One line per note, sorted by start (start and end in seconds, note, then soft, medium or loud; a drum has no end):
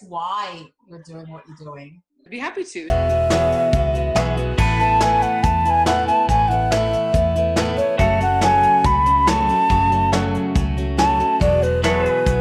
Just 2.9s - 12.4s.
2.90 3.53 E1 medium
2.90 3.09 E2 medium
2.90 3.09 B2 medium
2.90 3.09 E3 medium
2.90 3.09 G#3 medium
2.90 3.08 B3 medium
2.90 3.08 F#4 medium
2.90 4.55 G#4 medium
2.90 4.55 B4 medium
2.90 4.35 E5 medium
3.09 3.30 E3 soft
3.09 3.31 G#3 soft
3.09 3.31 B3 soft
3.09 3.30 F#4 soft
3.09 closed hi-hat medium
3.30 3.73 E2 medium
3.30 3.74 B2 medium
3.30 3.72 E3 medium
3.30 3.73 G#3 medium
3.30 3.74 B3 medium
3.30 3.74 F#4 medium
3.30 3.66 G#4 medium
3.30 3.66 B4 medium
3.30 3.66 C#5 medium
3.30 snare loud
3.30 closed hi-hat medium
3.52 closed hi-hat medium
3.73 4.09 C#2 medium
3.73 3.95 E3 medium
3.73 3.95 G#3 medium
3.73 3.94 B3 medium
3.73 3.92 F#4 medium
3.73 kick loud
3.73 closed hi-hat medium
3.94 4.14 E3 soft
3.94 4.15 G#3 soft
3.94 4.15 B3 medium
3.94 4.15 F#4 medium
3.94 closed hi-hat medium
4.15 4.52 B1 medium
4.15 4.37 E2 medium
4.15 4.37 B2 medium
4.15 4.37 E3 medium
4.15 4.37 G#3 medium
4.15 4.36 B3 loud
4.15 4.35 F#4 loud
4.15 4.52 G#4 medium
4.15 4.52 B4 medium
4.15 4.52 E5 loud
4.15 snare loud
4.15 closed hi-hat medium
4.37 4.57 E3 medium
4.37 4.58 G#3 medium
4.37 4.58 B3 medium
4.37 4.58 F#4 medium
4.37 closed hi-hat medium
4.58 5.24 A1 medium
4.58 4.79 A2 medium
4.58 4.80 E3 medium
4.58 4.80 A3 medium
4.58 4.80 B3 medium
4.58 7.96 E4 medium
4.58 4.78 E4 loud
4.58 7.96 A4 medium
4.58 7.97 B4 medium
4.58 kick loud
4.58 crash medium
4.79 5.01 A3 soft
4.79 5.01 B3 soft
4.79 5.01 E4 soft
4.79 5.04 A5 medium
4.79 closed hi-hat medium
5.01 5.44 A2 medium
5.01 5.42 E3 medium
5.01 5.44 A3 medium
5.01 5.43 B3 medium
5.01 5.44 E4 medium
5.01 5.37 A4 medium
5.01 5.37 B4 medium
5.01 5.37 E5 medium
5.01 5.24 G#5 medium
5.01 snare loud
5.01 closed hi-hat medium
5.22 5.45 F#5 medium
5.22 closed hi-hat medium
5.43 6.09 E2 medium
5.43 5.65 E3 medium
5.43 5.65 A3 medium
5.43 5.66 B3 medium
5.43 5.64 E4 medium
5.43 5.65 A5 medium
5.43 kick loud
5.43 closed hi-hat medium
5.65 5.87 A3 soft
5.65 5.87 B3 soft
5.65 5.87 E4 medium
5.65 5.71 A5 medium
5.65 closed hi-hat medium
5.70 5.85 G#5 medium
5.86 6.08 A2 medium
5.86 6.08 E3 medium
5.86 6.09 A3 medium
5.86 6.08 B3 medium
5.86 6.07 E4 medium
5.86 6.22 A4 medium
5.86 6.22 B4 medium
5.86 6.22 E5 medium
5.86 6.07 F#5 medium
5.86 snare loud
5.86 closed hi-hat medium
6.07 6.29 A3 soft
6.07 6.29 B3 soft
6.07 6.29 E4 medium
6.07 6.28 A5 medium
6.07 closed hi-hat medium
6.29 6.94 A1 medium
6.29 6.51 A2 medium
6.29 6.51 E3 medium
6.29 6.51 A3 medium
6.29 6.50 B3 medium
6.29 6.48 E4 medium
6.29 6.50 G#5 medium
6.29 kick loud
6.29 closed hi-hat medium
6.48 6.71 B3 soft
6.48 6.71 E4 medium
6.48 6.73 F#5 medium
6.48 closed hi-hat medium
6.52 6.71 A3 soft
6.71 7.14 A2 medium
6.71 7.11 E3 medium
6.71 7.14 A3 medium
6.71 7.13 B3 medium
6.71 7.14 E4 loud
6.71 7.07 A4 medium
6.71 7.07 B4 medium
6.71 7.07 E5 medium
6.71 7.55 E5 medium
6.71 snare loud
6.71 closed hi-hat medium
6.93 closed hi-hat medium
7.13 7.79 E2 medium
7.13 7.35 E3 medium
7.13 7.36 A3 medium
7.13 7.36 B3 medium
7.13 7.34 E4 medium
7.13 kick loud
7.13 closed hi-hat medium
7.35 7.56 A3 medium
7.35 7.57 B3 medium
7.35 7.56 E4 medium
7.35 closed hi-hat medium
7.56 7.78 A2 medium
7.56 7.78 E3 medium
7.56 7.79 A3 loud
7.56 7.77 B3 loud
7.56 7.76 E4 loud
7.56 7.93 A4 medium
7.56 7.93 B4 medium
7.56 7.93 E5 loud
7.56 snare loud
7.56 closed hi-hat medium
7.77 7.98 A3 soft
7.77 7.99 B3 medium
7.77 7.99 E4 medium
7.77 7.98 C#5 medium
7.77 closed hi-hat medium
7.98 8.65 F#1 medium
7.98 8.21 F#2 medium
7.98 8.21 C#3 medium
7.98 8.21 F#3 medium
7.98 8.20 A3 medium
7.98 8.19 C#4 medium
7.98 11.37 F#4 medium
7.98 8.19 F#4 loud
7.98 11.37 A4 medium
7.98 11.38 C#5 medium
7.98 8.20 E5 medium
7.98 kick loud
7.98 closed hi-hat medium
8.20 8.42 F#3 soft
8.20 8.42 A3 medium
8.20 8.42 C#4 medium
8.20 8.42 F#4 medium
8.20 8.42 F#5 medium
8.20 closed hi-hat medium
8.41 8.85 F#2 medium
8.41 8.86 C#3 medium
8.41 8.84 F#3 medium
8.41 8.84 A3 medium
8.41 8.85 C#4 medium
8.41 8.86 F#4 medium
8.41 8.78 A4 medium
8.41 8.78 C#5 medium
8.41 8.78 F#5 medium
8.41 8.87 G#5 medium
8.41 snare loud
8.41 closed hi-hat medium
8.63 closed hi-hat medium
8.84 9.50 C#2 medium
8.84 9.06 F#3 medium
8.84 9.06 A3 medium
8.84 9.05 C#4 medium
8.84 9.04 F#4 medium
8.84 9.30 B5 medium
8.84 kick loud
8.84 closed hi-hat medium
9.05 9.26 F#3 soft
9.05 9.27 A3 soft
9.05 9.26 C#4 soft
9.05 9.27 F#4 soft
9.05 closed hi-hat medium
9.27 9.49 F#2 medium
9.27 9.49 C#3 medium
9.27 9.49 F#3 medium
9.27 9.49 A3 medium
9.27 9.48 C#4 medium
9.27 9.47 F#4 loud
9.27 9.64 A4 medium
9.27 9.64 C#5 medium
9.27 9.64 A5 medium
9.27 10.11 A5 loud
9.27 snare loud
9.27 closed hi-hat medium
9.49 9.69 F#3 soft
9.49 9.69 A3 soft
9.49 9.69 C#4 medium
9.49 9.69 F#4 medium
9.49 closed hi-hat medium
9.69 10.35 F#1 medium
9.69 9.91 F#2 medium
9.69 9.91 C#3 medium
9.69 9.91 F#3 medium
9.69 9.91 A3 medium
9.69 9.91 C#4 medium
9.69 9.90 F#4 medium
9.69 kick loud
9.69 closed hi-hat medium
9.91 10.12 F#3 medium
9.91 10.12 A3 medium
9.91 10.12 C#4 medium
9.91 10.12 F#4 medium
9.91 closed hi-hat medium
10.12 10.55 F#2 loud
10.12 10.56 C#3 medium
10.12 10.54 F#3 medium
10.12 10.54 A3 medium
10.12 10.55 C#4 loud
10.12 10.56 F#4 loud
10.12 10.49 A4 medium
10.12 10.49 C#5 medium
10.12 10.49 F#5 medium
10.12 snare loud
10.12 closed hi-hat medium
10.34 closed hi-hat medium
10.55 11.21 C#2 medium
10.55 10.77 F#3 medium
10.55 10.77 A3 medium
10.55 10.76 C#4 medium
10.55 10.75 F#4 medium
10.55 kick loud
10.55 closed hi-hat medium
10.77 10.97 F#3 soft
10.77 10.97 A3 medium
10.77 10.98 C#4 soft
10.77 10.98 F#4 medium
10.77 closed hi-hat medium
10.97 11.19 F#2 medium
10.97 11.20 C#3 medium
10.97 11.20 F#3 medium
10.97 11.19 A3 medium
10.97 11.19 C#4 medium
10.97 11.18 F#4 loud
10.97 11.35 A4 medium
10.97 11.34 C#5 medium
10.97 11.40 A5 loud
10.97 11.35 A5 medium
10.97 snare loud
10.97 closed hi-hat medium
11.19 11.40 F#3 soft
11.19 11.41 A3 soft
11.19 11.41 C#4 medium
11.19 11.41 F#4 medium
11.19 closed hi-hat medium
11.40 12.06 E1 medium
11.40 11.62 E2 medium
11.40 11.62 B2 medium
11.40 11.62 F#3 medium
11.40 11.62 G#3 medium
11.40 11.62 B3 medium
11.40 11.60 F#4 medium
11.40 11.64 D5 medium
11.40 kick loud
11.40 closed hi-hat medium
11.61 11.82 F#3 soft
11.61 11.82 G#3 soft
11.61 11.82 B3 medium
11.61 11.83 F#4 soft
11.61 11.83 B4 medium
11.61 closed hi-hat medium
11.82 12.26 E2 medium
11.82 12.26 B2 medium
11.82 12.25 F#3 medium
11.82 12.26 G#3 medium
11.82 12.26 B3 medium
11.82 12.41 E4 medium
11.82 12.28 F#4 medium
11.82 12.20 G#4 medium
11.82 12.05 A4 medium
11.82 12.20 B4 medium
11.82 12.41 B4 medium
11.82 12.10 C#5 medium
11.82 12.20 E5 medium
11.82 snare loud
11.82 closed hi-hat medium
12.05 12.41 G#4 medium
12.05 closed hi-hat medium
12.10 12.41 B4 medium
12.26 12.41 B1 medium
12.26 12.41 F#3 medium
12.26 12.41 G#3 medium
12.26 12.41 B3 medium
12.26 12.41 F#4 medium
12.26 kick loud
12.26 closed hi-hat loud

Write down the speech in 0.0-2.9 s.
why you're doing what you're doing. I'd be happy to.